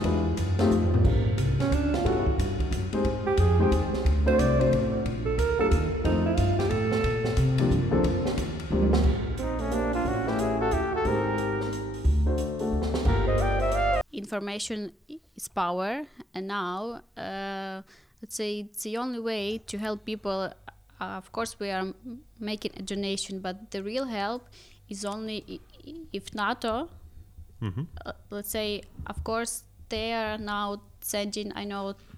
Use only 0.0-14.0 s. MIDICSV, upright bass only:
0, 0, Header, 1, 3, 480
1, 0, Start_track
1, 0, Key_signature, -2, "major"
1, 0, Tempo, 333519
1, 66, Time_signature, 3, 2, 24, 8
1, 20166, End_track
2, 0, Start_track
2, 0, Title_t, "Upright bass"
2, 0, Program_c, 0, 32
2, 59, Note_on_c, 0, 40, 93
2, 528, Note_off_c, 0, 40, 0
2, 538, Note_on_c, 0, 42, 90
2, 1000, Note_off_c, 0, 42, 0
2, 1009, Note_on_c, 0, 41, 107
2, 1483, Note_off_c, 0, 41, 0
2, 1500, Note_on_c, 0, 34, 86
2, 1969, Note_off_c, 0, 34, 0
2, 1979, Note_on_c, 0, 36, 87
2, 2270, Note_off_c, 0, 36, 0
2, 2459, Note_on_c, 0, 38, 92
2, 2928, Note_off_c, 0, 38, 0
2, 2948, Note_on_c, 0, 45, 85
2, 3235, Note_off_c, 0, 45, 0
2, 3427, Note_on_c, 0, 43, 90
2, 3892, Note_off_c, 0, 43, 0
2, 3905, Note_on_c, 0, 42, 97
2, 4193, Note_off_c, 0, 42, 0
2, 4379, Note_on_c, 0, 44, 91
2, 4670, Note_off_c, 0, 44, 0
2, 4856, Note_on_c, 0, 41, 94
2, 5326, Note_off_c, 0, 41, 0
2, 5344, Note_on_c, 0, 39, 94
2, 5632, Note_off_c, 0, 39, 0
2, 5824, Note_on_c, 0, 38, 89
2, 6291, Note_off_c, 0, 38, 0
2, 6309, Note_on_c, 0, 36, 90
2, 6773, Note_off_c, 0, 36, 0
2, 6785, Note_on_c, 0, 33, 90
2, 7251, Note_off_c, 0, 33, 0
2, 7273, Note_on_c, 0, 34, 90
2, 7729, Note_off_c, 0, 34, 0
2, 7738, Note_on_c, 0, 38, 90
2, 8029, Note_off_c, 0, 38, 0
2, 8216, Note_on_c, 0, 39, 101
2, 8508, Note_off_c, 0, 39, 0
2, 8694, Note_on_c, 0, 41, 94
2, 9165, Note_off_c, 0, 41, 0
2, 9176, Note_on_c, 0, 43, 92
2, 9636, Note_off_c, 0, 43, 0
2, 9644, Note_on_c, 0, 45, 97
2, 10115, Note_off_c, 0, 45, 0
2, 10123, Note_on_c, 0, 46, 90
2, 10596, Note_off_c, 0, 46, 0
2, 10605, Note_on_c, 0, 48, 93
2, 11075, Note_off_c, 0, 48, 0
2, 11084, Note_on_c, 0, 43, 105
2, 11241, Note_off_c, 0, 43, 0
2, 11241, Note_on_c, 0, 41, 55
2, 11397, Note_off_c, 0, 41, 0
2, 11406, Note_on_c, 0, 38, 72
2, 11553, Note_off_c, 0, 38, 0
2, 11562, Note_on_c, 0, 41, 100
2, 11859, Note_off_c, 0, 41, 0
2, 12048, Note_on_c, 0, 39, 95
2, 12521, Note_off_c, 0, 39, 0
2, 12528, Note_on_c, 0, 38, 101
2, 13002, Note_off_c, 0, 38, 0
2, 13010, Note_on_c, 0, 34, 80
2, 14401, Note_off_c, 0, 34, 0
2, 14461, Note_on_c, 0, 33, 84
2, 15366, Note_off_c, 0, 33, 0
2, 15424, Note_on_c, 0, 39, 74
2, 15871, Note_off_c, 0, 39, 0
2, 15899, Note_on_c, 0, 32, 85
2, 17286, Note_off_c, 0, 32, 0
2, 17333, Note_on_c, 0, 38, 86
2, 18244, Note_off_c, 0, 38, 0
2, 18299, Note_on_c, 0, 38, 72
2, 18750, Note_off_c, 0, 38, 0
2, 18781, Note_on_c, 0, 31, 84
2, 20166, Note_off_c, 0, 31, 0
2, 20166, End_track
3, 0, Start_track
3, 0, Title_t, "Muted upright bass strokes"
3, 2288, Note_on_c, 9, 29, 40
3, 2432, Note_off_c, 9, 29, 0
3, 3255, Note_on_c, 9, 29, 39
3, 3399, Note_off_c, 9, 29, 0
3, 4212, Note_on_c, 9, 29, 38
3, 4356, Note_off_c, 9, 29, 0
3, 4696, Note_on_c, 9, 29, 41
3, 4840, Note_off_c, 9, 29, 0
3, 5657, Note_on_c, 9, 29, 40
3, 5801, Note_off_c, 9, 29, 0
3, 8063, Note_on_c, 9, 29, 38
3, 8206, Note_off_c, 9, 29, 0
3, 8532, Note_on_c, 9, 29, 42
3, 8676, Note_off_c, 9, 29, 0
3, 11883, Note_on_c, 9, 29, 42
3, 12027, Note_off_c, 9, 29, 0
3, 20166, End_track
0, 0, End_of_file